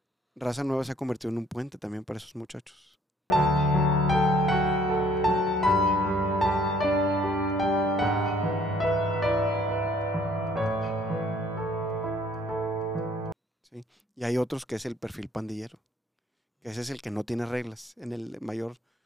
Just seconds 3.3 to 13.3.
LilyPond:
<<
  \new Staff \with { instrumentName = "Grand piano" } { \time 6/8 \key d \major \tempo 4. = 50 a''4 g''8 fis''4 a''8 | b''4 a''8 d''4 g''8 | fis''4 e''8 d''4. | cis''2~ cis''8 r8 | }
  \new Staff \with { instrumentName = "Grand piano" } { \time 6/8 \key d \major d,8 fis8 a'8 fis'8 a'8 fis8 | g,8 g8 g'8 d'8 g'8 g8 | gis,8 e8 b'8 e'8 b'8 e8 | a,8 e8 a'8 e'8 a'8 e8 | }
>>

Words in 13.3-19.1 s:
¿sí? Y hay otros que es el perfil pandillero, que ese es el que no tiene reglas en el mayor